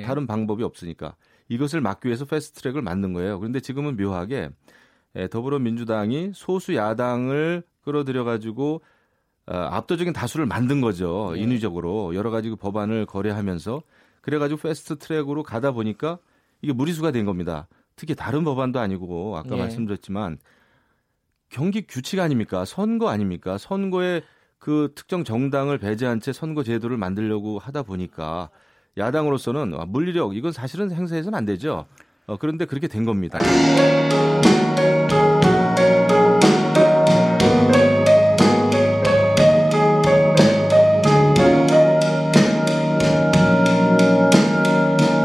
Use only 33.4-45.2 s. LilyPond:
<<
  \new Staff \with { instrumentName = "Grand piano" } { \time 12/8 \key ees \minor \tempo 4. = 61 << { r8 <c'' des''>8 aes'8 ges'8 des''8 aes'8 ges'8 des''8 aes'8 ges'8 <ges ees'>4 | r8 <c'' des''>8 ees''8 aes'8 des''8 <c'' des''>8 ees''8 aes'8 des''8 <c'' des''>8 ees''8 aes'8 | des''8 ees''2. r2 r8 | } \\ { <ges des' f'>4. r1 r8 | <bes ces' ges'>8 r4 <bes ces' ges'>8 r1 | <ges des' f'>8 r1 r4. | } >> }
  \new Staff \with { instrumentName = "Tonewheel organ" } { \time 12/8 \key ees \minor << { d''8 r1 r4. | r1. | r1. | } \\ { <ges des' ees' bes'>1. | <ges aes ees' aes'>1. | <ges des' ees' bes'>1. | } >> }
  \new Staff \with { instrumentName = "Fingered electric bass" } { \clef bass \time 12/8 \key ees \minor ees,4. ees,4. bes,,4. ees,4 bes,,8 | aes,,4. aes,,4. ees,4. aes,,4 d,8 | ees,4. ees,4. bes,,4. ees,4 ees,8 | }
  \new DrumStaff \with { instrumentName = "Drums" } \drummode { \time 12/8 <cymc bd>8 cymr8 cymr8 <cymr sn>8 cymr8 <bd cymr>8 <bd cymr>8 cymr8 cymr8 <cymr sn>8 cymr8 <cymr sn>8 | <bd cymr>8 cymr8 cymr8 <cymr sn>8 cymr8 <bd cymr>8 <bd cymr>8 cymr8 <bd cymr>8 <cymr sn>8 cymr8 <cymr sn>8 | <bd cymr>8 cymr8 cymr8 <cymr sn>8 cymr8 <bd cymr sn>8 <bd cymr>8 cymr8 cymr8 <cymr sn>8 cymr8 <cymr sn>8 | }
>>